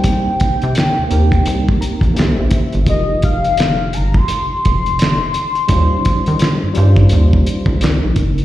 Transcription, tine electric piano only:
Already playing: A#3 C4 D#4 G4 C5
1.08 A#3 C4 D#4 G4
1.13 A#4
1.81 A#5
2.14 A#3 C#4 E4 G4 G5
2.18 C5
2.39 E5
2.52 E5
2.85 G#3 D#4 F4 G4
2.90 A#4
5.68 G3 C#4 D#4 F4
5.72 C5
6.74 G3 C#4 D#4 F4
6.78 C5
7.79 G#3 C4 D#4 E4
7.84 A#4

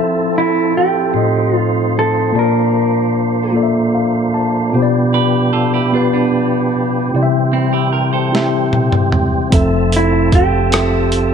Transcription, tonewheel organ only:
Already playing: F3 C4 E4 A4
1.14 A2 D#4 C5
2.35 A#3 D4
4.74 B2 B3 G4
7.15 E3 G3 C4
9.53 F3 A4 E5

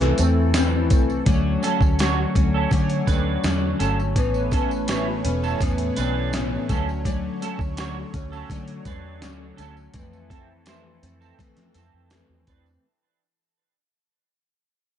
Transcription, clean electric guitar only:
1.64 C#4 A4
2.00 F#4 C#5
2.54 C#4 A4
3.07 D4 B4
3.79 C#4 A4
4.53 C#4 A4
4.89 E4 C#5
5.43 C#4 A4
5.97 D4 B4
6.70 C#4 A4
7.42 C#4 A4
7.77 F#4 C#5
8.32 C#4 A4
8.86 D4 B4
9.57 C#4 A4
10.30 C4 A4
10.66 E4 C5
11.21 C4 A4
11.75 C4 A4
12.48 D4 B4

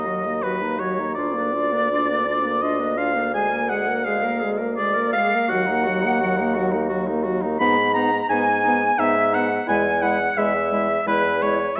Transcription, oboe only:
Already playing: D#5
0.42 B4
0.79 C#5
1.15 D5
2.62 D#5
2.98 F5
3.34 G#5
3.69 F#5
4.04 F5
4.77 D5
5.13 F5
5.49 F#5
7.60 B5
7.94 A#5
8.29 G#5
8.99 E5
9.34 F#5
9.68 G#5
10.02 F#5
10.37 E5
11.07 B4
11.42 C#5
11.76 E5

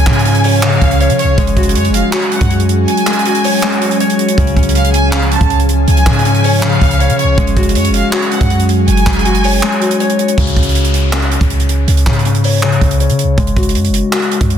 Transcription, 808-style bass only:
0.07 G#2
0.82 C#2
1.10 C#3
1.24 C#2
1.38 F#1
1.57 F#1
1.75 F#2
1.89 F#1
2.41 F#2
4.38 C#2
4.57 C#2
5.41 C#2
5.88 C#2
6.06 G#2
6.81 C#2
7.10 C#3
7.24 C#2
7.38 F#1
7.57 F#1
7.75 F#2
7.89 F#1
8.41 F#2
8.88 F#1
9.07 F#1
10.38 C#2
10.57 C#2
11.41 C#2
11.88 C#2
12.07 G#2
12.81 C#2
13.10 C#3
13.24 C#2
13.38 F#1
13.57 F#1
13.75 F#2
13.89 F#1
14.41 F#2

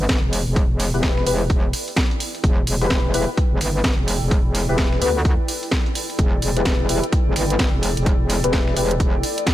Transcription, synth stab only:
0.94 B3 E4 G4 B4
1.27 B3 E4 G4 B4
2.82 B3 E4 G4 B4
3.14 B3 E4 G4 B4
4.69 B3 E4 G4 B4
5.02 B3 E4 G4 B4
6.57 B3 E4 G4 B4
6.89 B3 E4 G4 B4
8.44 B3 E4 G4 B4
8.77 B3 E4 G4 B4

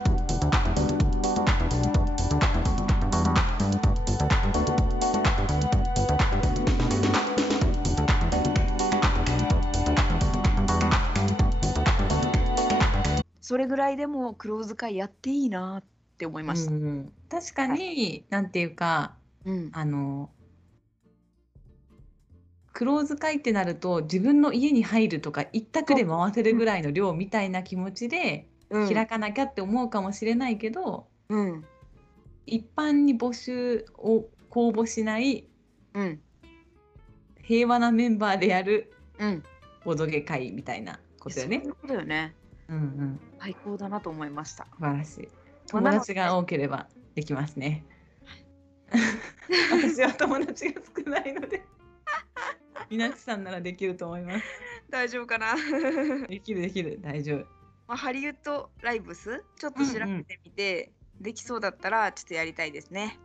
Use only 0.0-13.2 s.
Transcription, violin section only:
Already playing: F#5
0.06 G3 D4
3.60 B3 A4 F#5
5.49 B4
7.62 G3 D4 F#5
11.16 B3 A4 F#5
13.05 F#4

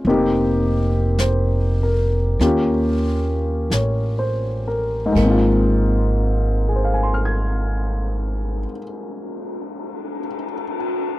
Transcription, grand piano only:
0.07 A#3 C4 D#4 G4
1.20 C5
1.83 A#4
2.41 A#3 C#4 F4 G4
3.74 C#5
4.19 C5
4.68 A#4
5.06 G#2
5.12 G#3
5.17 A#3
5.24 C4
5.30 F4
6.69 G#4
6.76 C5
6.85 F5
6.94 G#5
7.03 C6
7.14 F6
7.25 G#6

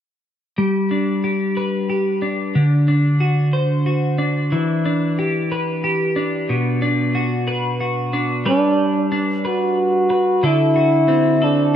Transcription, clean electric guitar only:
0.58 G3
0.91 D4
1.24 G4
1.57 B4
1.90 G4
2.22 D4
2.55 D3
2.88 D4
3.20 F#4
3.53 C5
3.86 F#4
4.18 D4
4.52 E3
4.85 D4
5.19 G4
5.52 B4
5.84 G4
6.16 D4
6.49 B2
6.82 D4
7.15 F#4
7.48 B4
7.81 F#4
8.13 D4
8.46 G3 B4
9.12 D4
9.45 B4
10.10 B4
10.43 D3 A4
10.76 F#4
11.08 C4
11.42 A4

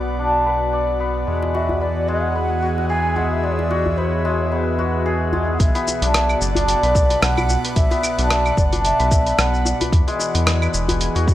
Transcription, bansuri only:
1.54 E5
1.82 D5
2.09 F#5
2.89 G#5
3.16 F#5
3.31 E5
3.43 D5
3.52 C#5
3.59 D5
3.97 C#5
4.51 B4
5.53 F#5
5.60 E5
6.41 D5
6.68 D5
7.22 F#5
7.76 E5
8.31 E5
8.58 D5
8.85 E5
9.39 F#5

